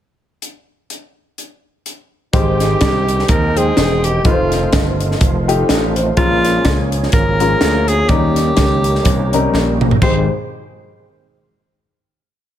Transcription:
0.42 closed hi-hat
0.90 closed hi-hat
1.38 closed hi-hat
1.86 closed hi-hat
2.33 slap bass G#1, upright piano G#2 G#3 D#4 G4 C5, tonewheel organ D#3 G#3 C4 G5, french horn section G#3 D#4 C5 D#5, tenor saxophone G4, kick, closed hi-hat
2.60 snare, closed hi-hat
2.81 slap bass C2, kick, snare, closed hi-hat
3.08 closed hi-hat
3.19 snare
3.28 slap bass D#2, tenor saxophone A#4, kick, closed hi-hat
3.56 upright piano G#3 D#4 C5 G5, tenor saxophone G#4, closed hi-hat
3.77 slap bass E1, snare, closed hi-hat
4.04 tenor saxophone G4, closed hi-hat
4.25 slap bass F1, upright piano A3 D#4 F4 B4, tonewheel organ A3 F4, french horn section F4 A4, tenor saxophone F4, kick, closed hi-hat
4.31 upright piano C5
4.52 snare, closed hi-hat
4.73 slap bass G1, kick, snare, closed hi-hat
5.01 closed hi-hat
5.11 snare
5.21 slap bass F1, kick, closed hi-hat
5.48 upright piano A3 D#4 F4 G4, closed hi-hat
5.69 slap bass A1, upright piano D#5, snare, closed hi-hat
5.96 upright piano C5, closed hi-hat
6.17 slap bass A#1, upright piano A#2 G#3 C#4 F4 A#4, tonewheel organ F3 A#3 C#4 G#4, tenor saxophone F4, french horn section G#4 A#4 C#5, kick, closed hi-hat
6.45 snare, closed hi-hat
6.65 slap bass C#2, kick, snare, closed hi-hat
6.92 closed hi-hat
7.03 snare
7.12 slap bass G#1, tenor saxophone A#4, kick, closed hi-hat
7.40 upright piano G#3 C#4 F4 A#4, closed hi-hat
7.61 slap bass D2, snare, closed hi-hat
7.88 tenor saxophone G#4, closed hi-hat
8.09 slap bass D#2, upright piano D#3 G3 C#4 D#4 A#4, tonewheel organ D#3 G4, french horn section D#4 G4, tenor saxophone G4, kick, closed hi-hat
8.36 snare, closed hi-hat
8.57 slap bass C#2, kick, snare, closed hi-hat
8.84 closed hi-hat
8.95 snare
9.05 slap bass C2, kick, closed hi-hat
9.33 upright piano G3 C#4 D#4 A#4, closed hi-hat
9.54 slap bass A#1, snare
9.81 mid tom
9.91 floor tom
10.01 slap bass G#1, upright piano G#1 G#3 D#4 G4 C5, tonewheel organ D#3 G#3 C4 G4, french horn section D#4 G4 G#4 C5, tenor saxophone C5, kick, crash

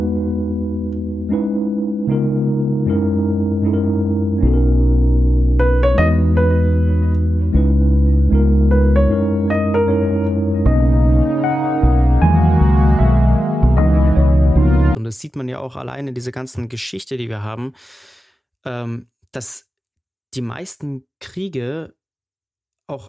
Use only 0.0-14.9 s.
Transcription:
Already playing: tine electric piano E2 G#3 B3 D#4 F#4 B4, grand piano B4
1.29 tine electric piano G#3 C#4 D#4 E4
1.33 tine electric piano B4
2.07 tine electric piano C#3 G#3 B3 D#4 F4
2.12 tine electric piano A#4
2.85 tine electric piano F#2 G#3 C#4 D#4 E4
2.90 tine electric piano A#4
3.63 tine electric piano F#2 G#3 C#4 D#4 E4
3.67 tine electric piano A4
3.74 tine electric piano A#4
4.38 tine electric piano B3 C#4
4.43 fingered electric bass B1, tine electric piano D#4 F#4
4.47 tine electric piano A4
4.53 tine electric piano A#4
5.59 grand piano B4
5.83 grand piano C#5
5.94 fingered electric bass E2, tine electric piano G#3 B3, grand piano D#5
5.99 tine electric piano D#4 F#4
6.03 tine electric piano B4
6.37 grand piano B4
7.52 fingered electric bass C#2, tine electric piano G#3 C#4 D#4 E4
7.56 tine electric piano B4
8.31 fingered electric bass C#2, tine electric piano G#3 B3 D#4 F4
8.35 tine electric piano A#4
8.71 grand piano B4
8.96 grand piano C#5
9.08 tine electric piano F#2 G#3 C#4 D#4 E4
9.12 tine electric piano A#4
9.50 grand piano D#5
9.74 grand piano A#4
9.86 tine electric piano F#2 G#3 C#4 D#4 E4 C#5
9.91 tine electric piano A#4
10.66 fingered electric bass B1, analog synth pad C#3 A#3 D#4, tine electric piano A#3 C#4 D#4 D#5
11.44 tine electric piano F#5
11.83 fingered electric bass B1
12.22 fingered electric bass E2, tine electric piano D#3 F#3 G#3 A#3 G#5, analog synth pad G#3 F#4
12.61 fingered electric bass C#2
12.99 fingered electric bass B1, tine electric piano E5
13.63 fingered electric bass B1
13.77 fingered electric bass C#2, analog synth pad B2 E3, tine electric piano E3 B3 D#4 D#5
14.16 fingered electric bass C#2, tine electric piano C#5
14.55 fingered electric bass C#2, tine electric piano F3 A#3 B3 D#4, analog synth pad F4 A#4

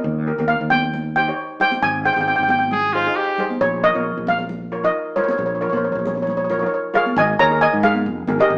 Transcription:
Already playing: steel pan D#5
0.04 fretless electric bass D#2
0.27 steel pan D#4 G4 A#4
0.38 fretless electric bass D#2, steel pan D#4 G4 A#4, high conga
0.48 steel pan F5
0.61 fretless electric bass D#2
0.70 steel pan G5, high conga, low conga
0.83 high conga
0.93 low conga
1.16 steel pan D#4 G4 C5 G5
1.28 steel pan D#4 G4 C#5
1.60 steel pan D#4 G4 C5 G5, low conga
1.72 high conga
1.82 fretless electric bass G#1, steel pan G#5
2.05 steel pan D#4 G#4 C5 G5
2.13 fretless electric bass G#1, steel pan G5, high conga
2.17 steel pan D#4 G#4 G5
2.28 steel pan G5
2.36 fretless electric bass G#1, steel pan G5
2.43 steel pan G5
2.49 steel pan G5, high conga, low conga
2.59 steel pan G5, high conga
2.71 trumpet G#4, low conga
2.93 steel pan D#4 G#4 C5, trumpet F4
3.06 steel pan D#4 G#4
3.16 trumpet G4
3.38 steel pan D#4 G#4 C5, low conga
3.50 high conga
3.61 fretless electric bass A#1, steel pan C#5
3.83 steel pan F4 A#4 C#5 D#5
3.94 fretless electric bass A#1, steel pan F4 A#4 C#5, high conga
4.17 fretless electric bass A#1
4.27 steel pan F5, high conga, low conga
4.39 high conga
4.49 low conga
4.72 steel pan F4 A#4 C#5
4.83 steel pan D#4 F4 A#4 D#5
5.16 steel pan F4 A#4 C5 C#5, low conga
5.24 steel pan C#5
5.28 steel pan C#5, high conga
5.38 fretless electric bass A#1, steel pan C#5
5.46 steel pan C#5
5.55 steel pan C#5
5.61 steel pan F4 A#4 C#5
5.69 fretless electric bass A#1, steel pan F4 A#4 C#5, high conga
5.74 steel pan C5 C#5
5.84 steel pan C#5
5.92 fretless electric bass A#1, steel pan C#5
5.99 steel pan C#5
6.06 steel pan C#5, high conga, low conga
6.15 steel pan C#5, high conga
6.22 steel pan C#5
6.27 steel pan C#5, low conga
6.37 steel pan C#5
6.44 steel pan C#5
6.50 steel pan F4 A#4 C#5, low conga
6.59 steel pan D#4 F4 A#4 C#5
6.66 steel pan C#5
6.74 steel pan C#5
6.94 steel pan F4 G#4 A#4 C#5 F5, low conga
7.06 high conga
7.16 fretless electric bass G#1, steel pan D#5 G#5
7.39 fretless electric bass D#2, steel pan D#4 G#4 A#4 C#5 A#5
7.50 steel pan D#4 G#4 A#4
7.61 steel pan D#5 G#5
7.73 fretless electric bass G#2
7.83 steel pan G#4 F5, low conga
7.95 high conga
8.06 fretless electric bass F1
8.27 fretless electric bass G#1, steel pan D#4 G#4 A#4, high conga, low conga
8.39 steel pan D#4 G4 G#4 A#4 D#5
8.50 fretless electric bass G#1

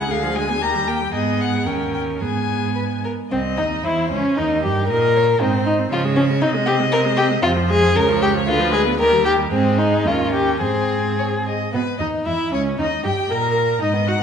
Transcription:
Already playing: cello C#2, violin G#4 F#5
0.09 cello D2, viola D3, violin F5
0.23 viola F3
0.35 viola G#3, violin G#5
0.49 viola B3
0.61 cello D#2, viola D#3, violin G4 A#5
0.75 viola G3
0.88 viola A#3, violin G5
1.01 viola G3
1.13 cello G#2, viola B3, violin G#4 D#5
1.41 violin F#5
1.65 cello D#2, viola C#4, violin A#4 G5
1.94 violin G5
2.21 cello G#2, viola B3, violin G#4 G#5
2.75 violin B4
3.04 violin A#4
3.31 cello C2, violin C4 D#5, viola C4
3.57 cello D#2, violin D#4, viola D#4
3.84 cello E2, violin E4 C5, viola E4
4.11 cello C#2, violin C#4, viola C#4
4.37 cello D#2, violin D#4 A#4, viola D#4
4.64 cello G2, violin G4, viola G4
4.88 cello A#2, violin A#4 D#5, viola A#4
5.16 violin C#5
5.41 cello G#2, violin C4 C5, viola D#4
5.53 viola C4
5.66 violin D#4, viola D#4
5.79 viola C4
5.92 cello C#3, viola F3, violin F4 C#5
6.05 viola G#3
6.16 viola F3, violin C#4
6.30 viola G#3
6.42 cello C3, viola C4, violin D#4 D#5
6.55 viola G#3
6.66 viola C4, violin G4
6.80 viola G#3
6.92 viola C4, violin A#4
7.05 viola G#3
7.17 viola C4, violin G4
7.31 viola G#3
7.42 cello F2, viola C3, violin F4 C5
7.57 viola F3
7.70 viola G#3, violin G#4
7.82 viola F3
7.95 cello C#2, viola C#3, violin A#4 C#5
8.08 viola F3
8.21 viola G#3, violin G4
8.34 viola F3
8.47 cello D2, viola D3, violin F4 B4
8.60 viola F3
8.73 viola G#3, violin G#4
8.86 viola B3
8.99 cello D#2, viola D#3, violin G4 A#4
9.12 viola G3
9.25 viola D#3, violin G4
9.38 viola G3
9.51 cello G#2, viola G#3, violin C4 G#4
9.78 violin D#4
10.05 cello D#2, viola C#4, violin F4 A#4
10.33 violin G4
10.61 cello G#2, viola C4, violin G#4 C5
11.19 violin C#5
11.47 violin D#5
11.73 cello B2, violin B3 B4, viola B3
11.99 cello D#2, violin D#4 D#5, viola D#4
12.26 cello E2, violin E4 E5, viola E4
12.52 cello C#2, violin C#4 C#5, viola C#4
12.78 cello D#2, violin D#4 D#5, viola D#4
13.03 cello G2, violin G4 G5, viola G4
13.30 cello A#2, violin A#4 A#5, viola A#4
13.81 cello G#2, violin D#4 D#5, viola D#4
13.93 violin B3
14.07 violin D#4 F#5, viola F#4
14.20 violin B3

